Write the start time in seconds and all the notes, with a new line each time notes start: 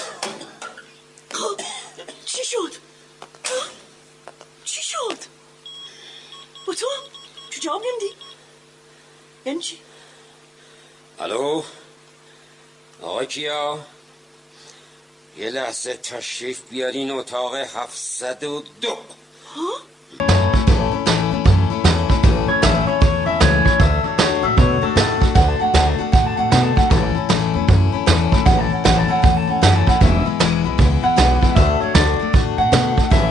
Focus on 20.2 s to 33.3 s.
Already playing: C#5
20.28 F#2 A2 E3 A3 C#4 E4, snare
20.53 A3 C#4 E4, kick
20.67 A1 A2 E3 A3 C#4 E4, kick, open hi-hat
20.92 A3 C#4 E4, muted upright bass stroke
21.06 A1 A2 E3 A3 C#4 E4, snare, open hi-hat
21.31 E2 A3 C#4 E4
21.44 F#2 E3 A3 C#4 E4, kick, open hi-hat
21.70 A3 C#4 E4, muted upright bass stroke
21.84 E2 A2 E3 A3 C#4 E4, snare, open hi-hat
22.09 A3 C#4 E4, muted upright bass stroke, kick
22.23 A1 A2 E3 A3 C#4 E4, kick, open hi-hat
22.48 A3 C#4 E4 C#5, muted upright bass stroke
22.62 A1 A2 E3 A3 C#4 E4 E5, snare, open hi-hat
22.87 A3 C#4 E4 C#5, muted upright bass stroke
23.01 E2 E3 A3 C#4 E4 C#5, kick, open hi-hat
23.26 E2 A3 C#4 E4 E5
23.40 C#2 A2 E3 A3 C#4 E4 C#5, snare, open hi-hat
23.65 A3 C#4 E4 C#5, kick
23.79 D2 D3 A3 D4 F#4 E5, kick, open hi-hat
24.04 A3 D4 F#4 C#5, muted upright bass stroke
24.18 D2 D3 A3 D4 F#4 C#5, snare, open hi-hat
24.43 A2 A3 D4 F#4 E5
24.57 B2 D3 A3 D4 F#4 C#5, kick, open hi-hat
24.82 A3 D4 F#4 A4, muted upright bass stroke
24.96 A2 D3 A3 D4 F#4, snare, open hi-hat
25.20 A3 D4 F#4, muted upright bass stroke, kick
25.35 D2 D3 A3 D4 F#4 F#5, kick, open hi-hat
25.49 A5
25.60 A3 D4 F#4 F#5, muted upright bass stroke
25.74 D2 D3 A3 D4 F#4 F#5, snare, open hi-hat
25.87 A5
25.99 A3 D4 F#4 F#5, muted upright bass stroke
26.12 A2 D3 A3 D4 F#4 F#5, kick, open hi-hat
26.27 A5
26.37 A2 A3 D4 F#4 F#5
26.51 B2 D3 A3 D4 F#4 F#5, snare, open hi-hat
26.64 A5
26.76 A3 D4 F#4 F#5, muted upright bass stroke, kick
26.90 A1 A2 E3 A3 C#4 E4 A5, kick, open hi-hat
27.15 A3 C#4 E4, muted upright bass stroke
27.29 A1 A2 E3 A3 C#4 E4, snare, open hi-hat
27.54 E2 A3 C#4 E4
27.68 F#2 E3 A3 C#4 E4, kick, open hi-hat
27.92 A3 C#4 E4, muted upright bass stroke
28.06 E2 A2 E3 A3 C#4 E4, snare, open hi-hat
28.32 A3 C#4 E4, kick
28.45 A1 A2 E3 A3 C#4 E4 F#5, kick, open hi-hat
28.59 A5
28.70 A3 C#4 E4 F#5, muted upright bass stroke
28.84 A1 A2 E3 A3 C#4 E4 F#5, snare, open hi-hat
28.98 A5
29.08 A3 C#4 E4 F#5, muted upright bass stroke
29.22 E2 E3 A3 C#4 E4 F#5, kick, open hi-hat
29.37 A5
29.47 E2 A3 C#4 E4 F#5
29.62 F#2 A2 E3 A3 C#4 E4 F#5, snare, open hi-hat
29.76 A5
29.86 A3 C#4 E4 F#5, kick
30.01 E1 E2 B2 E3 G#3 B3 E4 E5, kick, open hi-hat
30.25 E3 G#3 B3 E4, muted upright bass stroke
30.39 E1 E2 B2 E3 G#3 B3 E4, snare, open hi-hat
30.64 B1 E3 G#3 B3 E4
30.78 C#2 E3 G#3 B3 E4, kick, open hi-hat
31.02 E3 G#3 B3 E4 F#5
31.16 B1 E2 B2 E3 G#3 B3 E4, snare, open hi-hat
31.41 E3 G#3 B3 E4, kick
31.55 D2 D3 A3 D4 F#4 E5, kick, open hi-hat
31.80 A3 D4 F#4 C#5, muted upright bass stroke
31.94 D2 D3 A3 D4 F#4 D5, snare, open hi-hat
32.19 A3 D4 F#4
32.33 A2 D3 A3 D4 F#4, kick, open hi-hat
32.57 A2 A3 D4 F#4 F#5
32.72 B2 D3 A3 D4 F#4, snare, open hi-hat
32.97 A3 D4 F#4, kick
33.10 A1 A2 E3 A3 C#4 E4 E5, kick, open hi-hat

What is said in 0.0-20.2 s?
خب چی شد؟ چی شد؟ با تو؟ چه جواب نمیدی؟ یعنی چی؟ الو آقای کیا یه لحظه تشریف بیارین اتاق 702 ها؟